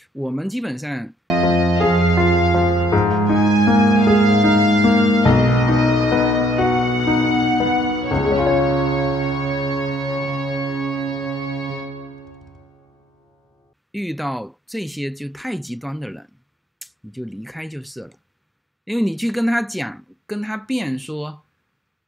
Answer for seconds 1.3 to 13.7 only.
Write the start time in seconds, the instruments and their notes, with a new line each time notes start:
Already playing: cello section F2, grand piano F2 F4, violin section D#5
1.43 grand piano F3
1.80 cello section F2, grand piano G#4, violin section F5
2.17 grand piano F4
2.54 grand piano F3
2.92 grand piano G#2, cello section G#2
3.29 grand piano D#4, violin section G#5
3.67 grand piano A#3
4.05 cello section G#2, grand piano G#4, violin section F5
4.44 grand piano D#4
4.84 grand piano A#3
5.25 grand piano B1, cello section B2, violin section D#5
5.68 grand piano D#4
6.12 grand piano B3
6.58 cello section B2, grand piano F#4, violin section F#5
7.07 grand piano D#4
7.60 grand piano B3
8.10 grand piano C#2, cello section C#3, violin section C#5
8.18 grand piano C#3
8.25 grand piano G#3
8.32 grand piano C#4
8.39 grand piano F4
8.46 grand piano C#5